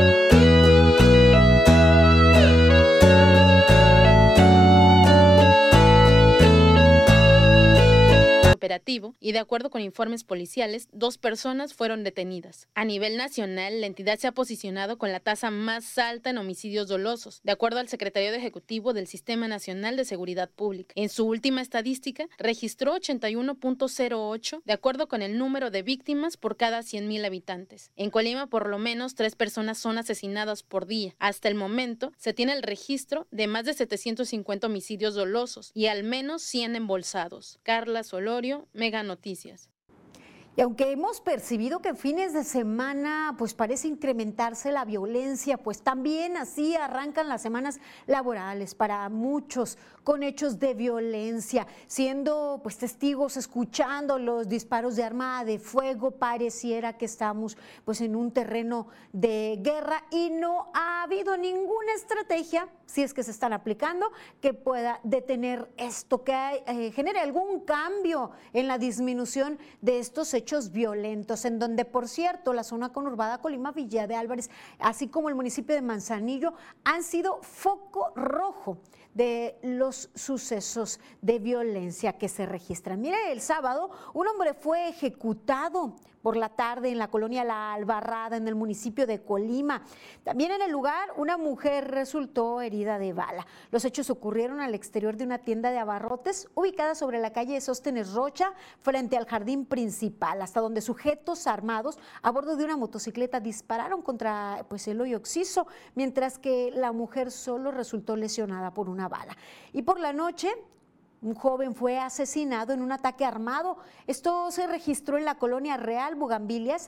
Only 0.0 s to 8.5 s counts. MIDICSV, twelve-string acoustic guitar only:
0, 0, Header, 1, 2, 480
1, 0, Start_track
1, 0, Key_signature, 3, "major"
1, 0, Tempo, 676437
1, 226, Time_signature, 4, 2, 24, 8
1, 6055, End_track
2, 0, Start_track
2, 0, Title_t, "Twelve-string acoustic guitar"
2, 0, Program_c, 0, 25
2, 0, Note_on_c, 0, 54, 62
2, 0, Note_on_c, 0, 57, 60
2, 0, Note_on_c, 0, 69, 61
2, 207, Note_off_c, 0, 54, 0
2, 210, Note_on_c, 0, 52, 73
2, 216, Note_off_c, 0, 57, 0
2, 219, Note_on_c, 0, 59, 78
2, 223, Note_on_c, 0, 64, 80
2, 225, Note_off_c, 0, 69, 0
2, 227, Note_on_c, 0, 68, 94
2, 442, Note_off_c, 0, 68, 0
2, 450, Note_on_c, 0, 68, 57
2, 454, Note_off_c, 0, 64, 0
2, 458, Note_off_c, 0, 52, 0
2, 463, Note_off_c, 0, 59, 0
2, 463, Note_on_c, 0, 64, 52
2, 473, Note_on_c, 0, 59, 43
2, 692, Note_on_c, 0, 52, 61
2, 694, Note_off_c, 0, 59, 0
2, 698, Note_off_c, 0, 64, 0
2, 698, Note_off_c, 0, 68, 0
2, 702, Note_on_c, 0, 59, 65
2, 707, Note_on_c, 0, 64, 72
2, 713, Note_on_c, 0, 68, 78
2, 1165, Note_off_c, 0, 52, 0
2, 1171, Note_off_c, 0, 59, 0
2, 1174, Note_on_c, 0, 52, 74
2, 1176, Note_off_c, 0, 64, 0
2, 1179, Note_on_c, 0, 59, 81
2, 1181, Note_off_c, 0, 68, 0
2, 1184, Note_on_c, 0, 64, 91
2, 1190, Note_on_c, 0, 68, 85
2, 1646, Note_off_c, 0, 52, 0
2, 1655, Note_off_c, 0, 59, 0
2, 1655, Note_on_c, 0, 52, 63
2, 1662, Note_off_c, 0, 64, 0
2, 1664, Note_on_c, 0, 59, 71
2, 1668, Note_off_c, 0, 68, 0
2, 1671, Note_on_c, 0, 64, 69
2, 1676, Note_on_c, 0, 68, 74
2, 2130, Note_off_c, 0, 52, 0
2, 2132, Note_off_c, 0, 59, 0
2, 2133, Note_on_c, 0, 54, 82
2, 2135, Note_on_c, 0, 57, 86
2, 2139, Note_off_c, 0, 64, 0
2, 2140, Note_off_c, 0, 68, 0
2, 2142, Note_on_c, 0, 62, 95
2, 2143, Note_on_c, 0, 69, 89
2, 2366, Note_off_c, 0, 69, 0
2, 2374, Note_on_c, 0, 69, 57
2, 2376, Note_off_c, 0, 62, 0
2, 2379, Note_off_c, 0, 54, 0
2, 2380, Note_off_c, 0, 57, 0
2, 2384, Note_on_c, 0, 62, 49
2, 2398, Note_on_c, 0, 57, 42
2, 2607, Note_off_c, 0, 57, 0
2, 2608, Note_on_c, 0, 54, 71
2, 2616, Note_off_c, 0, 62, 0
2, 2616, Note_on_c, 0, 57, 80
2, 2620, Note_off_c, 0, 69, 0
2, 2624, Note_on_c, 0, 62, 77
2, 2634, Note_on_c, 0, 69, 83
2, 3081, Note_off_c, 0, 54, 0
2, 3089, Note_on_c, 0, 54, 80
2, 3094, Note_off_c, 0, 57, 0
2, 3094, Note_off_c, 0, 62, 0
2, 3097, Note_on_c, 0, 57, 80
2, 3102, Note_off_c, 0, 69, 0
2, 3102, Note_on_c, 0, 62, 88
2, 3105, Note_on_c, 0, 69, 79
2, 3565, Note_off_c, 0, 54, 0
2, 3573, Note_on_c, 0, 54, 69
2, 3580, Note_off_c, 0, 57, 0
2, 3582, Note_off_c, 0, 62, 0
2, 3583, Note_on_c, 0, 57, 65
2, 3590, Note_on_c, 0, 62, 78
2, 3592, Note_off_c, 0, 69, 0
2, 3595, Note_on_c, 0, 69, 67
2, 3807, Note_off_c, 0, 69, 0
2, 3815, Note_on_c, 0, 69, 55
2, 3818, Note_off_c, 0, 62, 0
2, 3820, Note_off_c, 0, 54, 0
2, 3824, Note_off_c, 0, 57, 0
2, 3826, Note_on_c, 0, 62, 50
2, 3837, Note_on_c, 0, 57, 40
2, 4054, Note_off_c, 0, 57, 0
2, 4054, Note_on_c, 0, 45, 75
2, 4057, Note_on_c, 0, 52, 88
2, 4061, Note_off_c, 0, 69, 0
2, 4062, Note_on_c, 0, 57, 88
2, 4064, Note_on_c, 0, 61, 85
2, 4065, Note_off_c, 0, 62, 0
2, 4068, Note_on_c, 0, 64, 83
2, 4071, Note_on_c, 0, 69, 92
2, 4286, Note_off_c, 0, 69, 0
2, 4294, Note_on_c, 0, 69, 55
2, 4299, Note_off_c, 0, 64, 0
2, 4300, Note_off_c, 0, 45, 0
2, 4302, Note_off_c, 0, 52, 0
2, 4303, Note_off_c, 0, 61, 0
2, 4304, Note_off_c, 0, 57, 0
2, 4307, Note_on_c, 0, 64, 46
2, 4312, Note_on_c, 0, 61, 45
2, 4318, Note_on_c, 0, 57, 43
2, 4527, Note_off_c, 0, 57, 0
2, 4536, Note_on_c, 0, 57, 68
2, 4537, Note_off_c, 0, 61, 0
2, 4540, Note_off_c, 0, 69, 0
2, 4545, Note_off_c, 0, 64, 0
2, 4546, Note_on_c, 0, 61, 72
2, 4553, Note_on_c, 0, 64, 67
2, 4560, Note_on_c, 0, 69, 75
2, 5015, Note_on_c, 0, 45, 74
2, 5015, Note_on_c, 0, 52, 84
2, 5018, Note_off_c, 0, 57, 0
2, 5018, Note_off_c, 0, 64, 0
2, 5020, Note_off_c, 0, 61, 0
2, 5021, Note_on_c, 0, 57, 75
2, 5023, Note_on_c, 0, 61, 87
2, 5026, Note_off_c, 0, 69, 0
2, 5027, Note_on_c, 0, 64, 83
2, 5029, Note_on_c, 0, 69, 90
2, 5491, Note_off_c, 0, 57, 0
2, 5498, Note_off_c, 0, 61, 0
2, 5499, Note_on_c, 0, 57, 59
2, 5501, Note_off_c, 0, 45, 0
2, 5501, Note_off_c, 0, 52, 0
2, 5506, Note_on_c, 0, 61, 57
2, 5507, Note_off_c, 0, 64, 0
2, 5508, Note_off_c, 0, 69, 0
2, 5515, Note_on_c, 0, 64, 65
2, 5523, Note_on_c, 0, 69, 74
2, 5727, Note_off_c, 0, 69, 0
2, 5736, Note_off_c, 0, 64, 0
2, 5736, Note_on_c, 0, 69, 54
2, 5743, Note_off_c, 0, 57, 0
2, 5744, Note_on_c, 0, 64, 47
2, 5745, Note_off_c, 0, 61, 0
2, 5753, Note_on_c, 0, 61, 44
2, 5759, Note_on_c, 0, 57, 43
2, 5981, Note_off_c, 0, 69, 0
2, 5981, Note_on_c, 0, 42, 82
2, 5982, Note_off_c, 0, 57, 0
2, 5983, Note_on_c, 0, 49, 88
2, 5984, Note_off_c, 0, 61, 0
2, 5986, Note_off_c, 0, 64, 0
2, 5989, Note_on_c, 0, 54, 87
2, 5990, Note_on_c, 0, 57, 89
2, 5993, Note_on_c, 0, 61, 91
2, 5996, Note_on_c, 0, 69, 83
2, 6055, Note_off_c, 0, 42, 0
2, 6055, Note_off_c, 0, 49, 0
2, 6055, Note_off_c, 0, 54, 0
2, 6055, Note_off_c, 0, 57, 0
2, 6055, Note_off_c, 0, 61, 0
2, 6055, Note_off_c, 0, 69, 0
2, 6055, End_track
0, 0, End_of_file